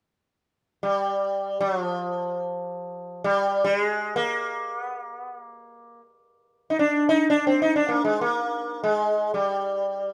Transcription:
0.83 1.60 G3 medium
1.60 1.79 F#3 medium
1.79 3.24 F3 medium
3.24 3.64 G3 medium
3.64 3.79 G3 medium
3.79 4.16 G#3 medium
4.16 4.81 A#3 medium
4.81 4.99 B3 medium
4.99 5.18 A#3 medium
5.18 5.36 B3 medium
5.36 6.00 A#3 medium
6.70 6.78 D#4 medium
6.79 7.06 D4 medium
7.09 7.29 D#4 medium
7.30 7.46 D4 medium
7.47 7.61 C4 medium
7.62 7.75 D#4 medium
7.76 7.89 D4 medium
7.89 8.04 A#3 medium
8.05 8.21 G#3 medium
8.21 8.83 A#3 medium
8.84 9.34 G#3 medium
9.34 10.13 G3 medium

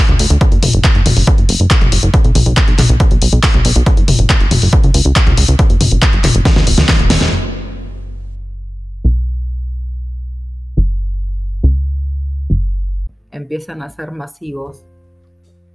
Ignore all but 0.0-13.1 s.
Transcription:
0.09 0.16 D2 medium
0.09 closed hi-hat soft
0.09 mid tom medium
0.19 0.26 D2 loud
0.19 open hi-hat loud
0.30 0.37 D2 medium
0.30 closed hi-hat soft
0.41 kick loud
0.41 closed hi-hat soft
0.52 0.59 F#1 medium
0.52 closed hi-hat soft
0.63 0.70 F#1 loud
0.63 open hi-hat loud
0.63 mid tom medium
0.73 0.80 F#1 medium
0.73 closed hi-hat medium
0.84 kick loud
0.84 clap loud
0.84 closed hi-hat soft
0.95 1.02 F#1 medium
0.95 closed hi-hat soft
1.06 1.13 F#1 medium
1.06 open hi-hat loud
1.06 mid tom medium
1.17 1.24 F#1 medium
1.17 open hi-hat medium
1.27 kick loud
1.27 closed hi-hat medium
1.38 1.45 F#1 medium
1.38 closed hi-hat soft
1.49 1.56 F#1 loud
1.49 open hi-hat loud
1.60 1.67 F#1 medium
1.60 closed hi-hat soft
1.71 kick loud
1.71 clap loud
1.71 closed hi-hat soft
1.81 1.88 F#1 medium
1.81 closed hi-hat soft
1.81 mid tom medium
1.92 1.99 F#1 loud
1.92 open hi-hat loud
2.03 2.10 F#1 medium
2.03 closed hi-hat soft
2.14 kick loud
2.14 closed hi-hat medium
2.24 2.31 B1 medium
2.24 closed hi-hat soft
2.35 2.42 B1 loud
2.35 open hi-hat loud
2.35 mid tom medium
2.46 2.53 B1 medium
2.46 closed hi-hat medium
2.57 kick loud
2.57 clap loud
2.57 closed hi-hat medium
2.68 2.75 B1 medium
2.68 closed hi-hat soft
2.78 2.85 B1 medium
2.78 clap soft
2.78 open hi-hat loud
2.78 mid tom medium
2.89 2.96 B1 medium
2.89 closed hi-hat medium
3.00 kick loud
3.00 closed hi-hat medium
3.11 3.18 B1 medium
3.11 closed hi-hat soft
3.22 3.29 B1 loud
3.22 open hi-hat loud
3.32 3.39 B1 medium
3.32 closed hi-hat soft
3.43 kick loud
3.43 clap loud
3.43 open hi-hat medium
3.54 3.61 B1 medium
3.54 closed hi-hat soft
3.54 mid tom medium
3.65 3.72 B1 loud
3.65 open hi-hat loud
3.76 3.83 B1 medium
3.76 closed hi-hat soft
3.86 kick loud
3.86 closed hi-hat medium
3.97 4.04 F#1 medium
3.97 closed hi-hat soft
4.08 4.15 F#1 loud
4.08 open hi-hat loud
4.08 mid tom medium
4.19 4.26 F#1 medium
4.19 closed hi-hat medium
4.30 kick loud
4.30 clap loud
4.30 closed hi-hat medium
4.40 4.47 F#1 medium
4.40 closed hi-hat soft
4.51 4.58 F#1 loud
4.51 open hi-hat loud
4.51 mid tom medium
4.62 4.69 F#1 medium
4.62 open hi-hat medium
4.73 kick loud
4.73 closed hi-hat medium
4.83 4.90 C#2 medium
4.83 closed hi-hat soft
4.94 5.01 C#2 loud
4.94 open hi-hat loud
5.05 5.12 C#2 medium
5.05 closed hi-hat medium
5.16 kick loud
5.16 clap loud
5.16 closed hi-hat medium
5.27 5.34 C#2 medium
5.27 closed hi-hat soft
5.27 mid tom medium
5.37 5.44 C#2 loud
5.37 open hi-hat loud
5.48 5.55 C#2 loud
5.48 closed hi-hat medium
5.59 kick loud
5.59 closed hi-hat medium
5.70 5.77 F#1 medium
5.70 closed hi-hat soft
5.81 5.88 F#1 loud
5.81 open hi-hat loud
5.81 mid tom medium
5.91 5.98 F#1 medium
5.91 closed hi-hat medium
6.02 kick loud
6.02 clap loud
6.02 closed hi-hat medium
6.13 6.20 F#1 medium
6.13 closed hi-hat soft
6.24 6.31 F#1 medium
6.24 clap soft
6.24 open hi-hat loud
6.24 mid tom medium
6.35 6.42 F#1 medium
6.35 closed hi-hat medium
6.45 kick loud
6.45 snare medium
6.45 closed hi-hat medium
6.56 6.63 D2 medium
6.56 snare medium
6.56 closed hi-hat soft
6.67 6.74 D1 loud
6.67 open hi-hat loud
6.78 6.85 D2 medium
6.78 snare medium
6.78 closed hi-hat medium
6.89 kick loud
6.89 snare medium
6.89 clap loud
6.89 open hi-hat medium
6.99 7.06 E1 medium
6.99 closed hi-hat soft
6.99 mid tom medium
7.10 7.17 E1 loud
7.10 snare loud
7.10 open hi-hat loud
7.21 7.28 E1 medium
7.21 snare medium
7.21 closed hi-hat medium
7.32 9.02 F#1 medium
9.04 10.75 B1 medium
10.77 11.61 F#1 medium
11.63 12.48 C#2 medium
12.50 13.07 F#1 medium

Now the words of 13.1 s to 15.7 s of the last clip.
empiezan a ser masivos,